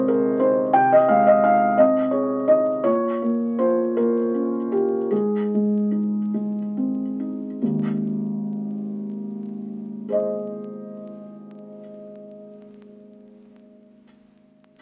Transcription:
felt piano
Already playing: C3 G#3 C4 D#4 A#4 C5 C#5 D#5
0.08 G#4 A#4
0.40 D#4 C5
0.73 C3 G5
0.92 D#5
1.08 G#3 F5
1.27 D#5
1.44 D#4 F5
1.78 C4 D#5
2.11 G#4 C#5
2.48 D#4 D#5
2.84 A#2 C#5
3.22 A#3
3.59 F4 C5
3.97 A#3 A#4
4.34 C#4
4.72 F4 G4
5.11 G#2 G#4
5.54 G#3
5.91 D#4
6.34 G#3
6.77 C4
7.20 D#4
7.62 G#1 D#2
10.08 G#4 C5 D#5

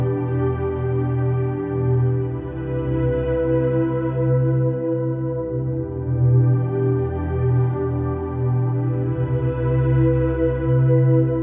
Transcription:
ambient pad
Already playing: E2 B2 D4 G4
1.68 C2 C3 E4 B4
4.94 E2 B2 D4 G4
8.21 C2 C3 E4 B4

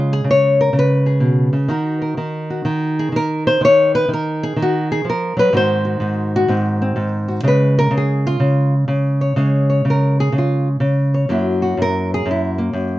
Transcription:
nylon-string guitar
Already playing: C#3 G#3 F4
0.13 G#4
0.24 C#3
0.31 C#5
0.61 A#4
0.73 C#3
0.79 B4
1.06 G#4
1.20 B2
1.53 C#3
1.68 D#3 D#4 F#4 A#4
2.02 A#4
2.17 D#3 A#4
2.50 F#4
2.65 D#3
2.99 G#4
3.12 D#3
3.16 A#4
3.47 C5
3.61 D#3 C#5
3.95 B4
4.08 D#3
4.13 A#4
4.43 G#4
4.56 D#3
4.62 F#4
4.92 G#4
5.05 F3
5.10 A#4
5.37 F#3 B4
5.53 G#2 D#3 C4 F#4
5.57 C5
5.85 F#4
6.00 G#2 F#4
6.36 F#4
6.48 G#2 C4
6.82 C4
6.96 G#2
7.28 F#4
7.43 C#3 G#3 G#4
7.48 B4
7.79 A#4
7.91 C#3
7.97 G#4
8.27 F4
8.40 C#3
8.88 C#3
9.21 C#5
9.36 C#3 G#3 G#4 C#5
9.70 C#5
9.85 C#3
9.90 A#4
10.20 G#4
10.32 C#3
10.38 F4
10.80 C#3
11.14 C#5
11.29 F#2 F#3 A#3 E4 F#4
11.62 F#4
11.77 F#2
11.82 A#4
12.14 G#4
12.26 F#2
12.31 E4
12.58 A#3
12.73 F#2

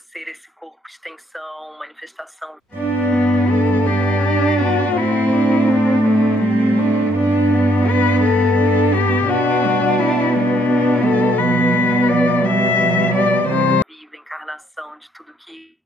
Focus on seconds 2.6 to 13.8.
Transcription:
cello
2.74 G2 B3 D4
3.13 B3
3.50 D4 A4
3.86 B3 D4 G4
4.24 D4
4.60 B3 F#4
4.95 A2 C4 E4
5.32 D4
5.69 C4 D4
6.05 A3 C4 D4
6.40 G3 C4
6.78 A3 D4
7.15 G2 B3 D4
7.52 B3
7.88 D4 B4
8.23 B3 A4
8.59 D4
8.93 B3 G4
9.28 B2 B3 D4 F#4
9.65 G3
9.99 B3 E4
10.34 G3 B3 D4
10.70 B3
11.03 G3 A4
11.38 F3 B3 B4
11.72 G3
12.08 F3 D5
12.44 G3 E5
12.79 F3
13.13 G3 D5
13.48 C3 E3 G3 C5

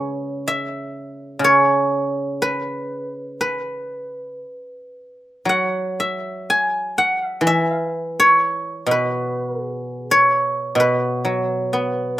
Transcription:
guzheng
Already playing: C#3 G#3 G#4 B4 C#5
0.48 E5
1.39 C#3
1.44 C#5
2.42 B4
3.41 B4
5.45 F#3 F#5
6.00 E5
6.50 G#5
6.98 F#5
7.26 E5
7.41 E3
7.47 E5
8.20 C#5
8.86 B2
8.91 B4
9.67 G#4
10.11 C#5
10.75 B2
10.80 B4
11.25 F#3
11.73 B3

